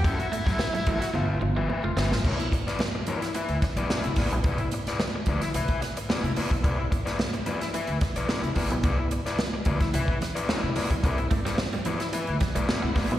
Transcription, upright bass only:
\new Staff \with { instrumentName = "Upright bass" } { \clef bass \time 4/4 \key c \lydian \tempo 4 = 109 fis,16 r8 a,16 r8 a,,16 r16 g,,8 g,,8 r16 f,,16 g,,16 a,,16 | c,8 r4. r16 d,16 r16 b,,16 r16 c,16 a,,16 b,,16 | c,8 r4 d,8 c,8 r8. c16 r16 b,,16 | c,8 r4. r16 d,16 r16 b,,16 r16 c,16 a,,16 b,,16 |
c,8 r4 d,8 c,8 r8. c16 r16 b,,16 | c,8 r4. r16 d,16 r16 b,,16 r16 c,16 a,,16 b,,16 | }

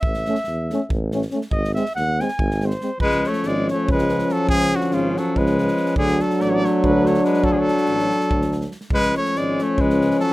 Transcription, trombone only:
\new Staff \with { instrumentName = "Trombone" } { \clef bass \time 7/8 \tempo 4 = 142 r8 a8 r8 a8 r8 a8 a8 | r8 gis8 r8 gis8 r8 gis8 gis8 | eis2.~ eis8~ | eis2.~ eis8 |
fis2.~ fis8~ | fis2. r8 | eis2.~ eis8 | }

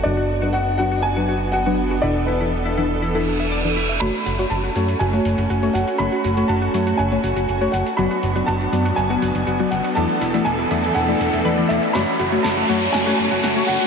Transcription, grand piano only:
\new Staff \with { instrumentName = "Grand piano" } { \time 4/4 \key fis \minor \tempo 4 = 121 d''4 fis''8 fis''8 gis''4 fis''4 | d''8 b'4 r2 r8 | b''4 a''4 gis''4. fis''8 | b''4 a''4 gis''4. fis''8 |
b''4 a''4 gis''4. fis''8 | a''4 gis''4 fis''4. e''8 | b''4 a''4 gis''4. fis''8 | }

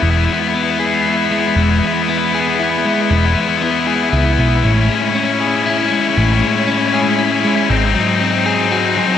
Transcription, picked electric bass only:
\new Staff \with { instrumentName = "Picked electric bass" } { \clef bass \time 3/4 \key e \major \tempo 4 = 117 e,,8 r2 r8 | e,,8 r2 r8 | e,,8 r4. cis,8 b,,8 | a,,8 r2 r8 |
a,,8 r2 r8 | gis,,8 r2 r8 | }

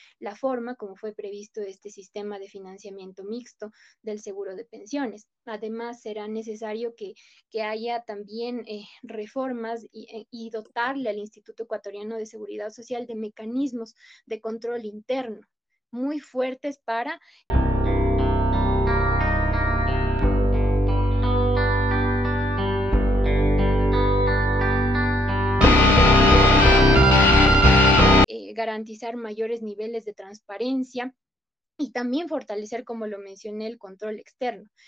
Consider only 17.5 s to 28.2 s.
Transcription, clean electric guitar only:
\new Staff \with { instrumentName = "Clean electric guitar" } { \clef bass \time 4/4 \key c \minor \tempo 4 = 89 <c, c bes ees'>8 g,8 c8 g8 bes8 ees'8 bes8 c8 | g,8 d8 g8 b8 d'8 g'8 d'8 g8 | g,8 d8 g8 b8 d'8 g'8 d'8 g8 | c,8 g,8 g,8 g4 g4 c8 | }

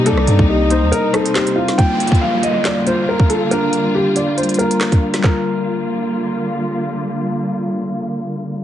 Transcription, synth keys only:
\new Staff \with { instrumentName = "Synth keys" } { \time 4/4 \key g \minor \tempo 4 = 139 <g bes c' ees'>4~ <g bes c' ees'>16 r16 <g bes c' ees'>4 <g bes c' ees'>4~ <g bes c' ees'>16 r16 | <g bes f'>4.~ <g bes f'>16 r8. <g bes f'>4~ <g bes f'>16 r16 | <g bes d'>4. r16 <g bes f'>8. <g bes f'>4~ <g bes f'>16 r16 | <g bes f'>1~ |
<g bes f'>1 | }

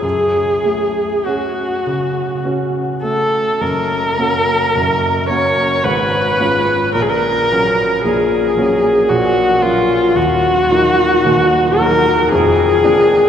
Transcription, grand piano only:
\new Staff \with { instrumentName = "Grand piano" } { \clef bass \time 3/4 \key fis \minor \tempo 4 = 54 fis,8 a8 <cis' fis'>8 cis8 <cis' fis'>8 a8 | \key fis \major <fis,, fis,>8 <ais cis' fis'>8 <fis,, fis,>8 <ais cis' fis'>8 <gis,, gis,>8 <gis cis' eis'>8 | <ais,, ais,>8 <fis ais cis'>8 <ais,, ais,>8 <fis ais cis'>8 <ais,, ais,>8 <fis ais cis'>8 | <dis,, dis,>8 <fis ais dis'>8 <dis,, dis,>8 <fis ais dis'>8 <eis,, eis,>8 <eis ais d'>8 | }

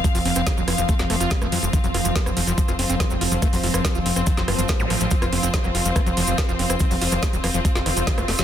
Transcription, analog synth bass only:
\new Staff \with { instrumentName = "Analog synth bass" } { \clef bass \time 4/4 \tempo 4 = 142 r16 f,,16 f,,16 f,,16 r16 ees,,16 f,,16 f,,16 r16 f,,16 f,,16 f,,16 r16 f,,16 f,16 f,,16 | r16 f,,16 f,,16 f,,16 r16 f,,16 f,,16 f,,16 r16 f,,16 f,,16 f,,16 r16 f,,16 f,,16 f,,16 | r16 f,,16 f,,16 f,,16 r16 ees,,16 f,,16 f,,16 r16 f,,16 ges,,16 ges,,16 r16 a,,16 a,,16 a,,16 | r16 f,,16 f,,16 f,,16 r16 f,,16 f,,16 f,,16 r16 f,,16 f,,16 f,,16 r16 f,,16 f,,16 f,,16 |
r16 f,,16 f,,16 f,,16 r16 ees,,16 f,,16 f,,16 r16 f,,16 f,,16 f,,16 r16 ges,,16 f,,16 f,,16 | }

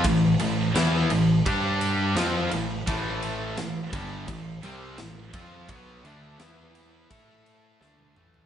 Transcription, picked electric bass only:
\new Staff \with { instrumentName = "Picked electric bass" } { \clef bass \time 4/4 \key a \minor \tempo 4 = 85 a,,8 a,,8 e,8 a,,8 g,4 f,8 a,,8 | a,,4 a,,8 g,,8 a,,8 c,8 a,,8 f,8 | b,,8 d,8 e,4 a,4 d,8 a,,8 | }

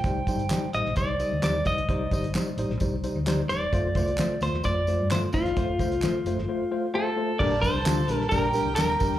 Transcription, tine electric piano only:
\new Staff \with { instrumentName = "Tine electric piano" } { \time 4/4 \key f \mixolydian \tempo 4 = 130 << { r1 | r1 | r1 | r2 r8 f''8 a''4 |
r1 | } \\ { <g ees' c''>8 <g ees' c''>8 <g ees' c''>8 <g ees' c''>8 <g ees' c''>8 <g ees' c''>8 <g ees' c''>8 <g ees' c''>8 | <g ees' c''>8 <g ees' c''>8 <g ees' c''>8 <g ees' c''>8 <g ees' c''>8 <g ees' c''>8 <g ees' c''>8 <g ees' c''>8 | <a f' c''>8 <a f' c''>8 <a f' c''>8 <a f' c''>8 <a f' c''>8 <a f' c''>8 <a f' c''>8 <a f' c''>8 | <a f' c''>8 <a f' c''>8 <a f' c''>8 <a f' c''>8 <a f' c''>8 <a f' c''>8 <a f' c''>8 <a f' c''>8 |
<g d' bes'>8 <g d' bes'>8 <g d' f'>8 <g d' bes'>8 <g d' bes'>8 <g d' bes'>8 <g d' bes'>8 <g d' bes'>8 | } >> }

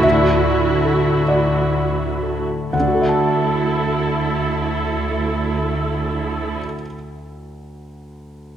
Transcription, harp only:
\new Staff \with { instrumentName = "Harp" } { \time 6/8 \key d \major \tempo 4. = 41 << { <d fis' a' d'' e'' fis''>8 fis'8 a'8 fis''8 e''8 a'8~ | a'2.~ | a'2. | } \\ { r2. | <d d' fis' a' e'' a''>2.~ | <d d' fis' a' e'' a''>2. | } >> }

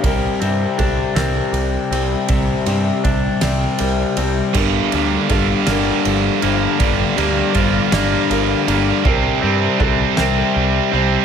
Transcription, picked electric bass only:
\new Staff \with { instrumentName = "Picked electric bass" } { \clef bass \time 6/8 \key c \dorian \tempo 4. = 53 c,8 g,8 c,8 c,8 c,8 c,8 | c,8 g,8 c,8 c,8 c,8 c,8 | g,,8 d,8 g,,8 g,,8 g,,8 g,,8 | g,,8 d,8 g,,8 g,,8 g,,8 g,,8 |
c,8 g,8 c,8 c,8 c,8 c,8 | }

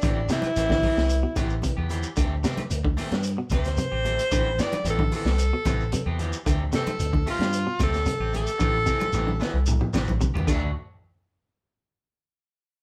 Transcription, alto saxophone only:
\new Staff \with { instrumentName = "Alto saxophone" } { \time 4/4 \key a \dorian \tempo 4 = 112 d'8 e'2. r8 | r2 r8 c''4.~ | c''8 d''8 a'8 a'2 r8 | r8 a'4 f'4 a'4 a'8~ |
a'2~ a'8 r4. | r1 | }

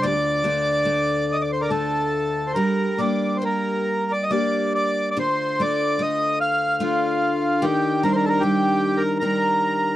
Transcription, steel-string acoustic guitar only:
\new Staff \with { instrumentName = "Steel-string acoustic guitar" } { \time 3/4 \key d \phrygian \tempo 4 = 73 <d, f'>8 <a d' f'>8 a4 <a d' f'>4 | <g g'>8 <bes d' g'>8 bes4 <bes d' g'>4 | <d, f'>8 <a f'>8 a4 <a d' f'>4 | <ees d'>8 <g c' d'>8 g4 <g c' d'>4 | }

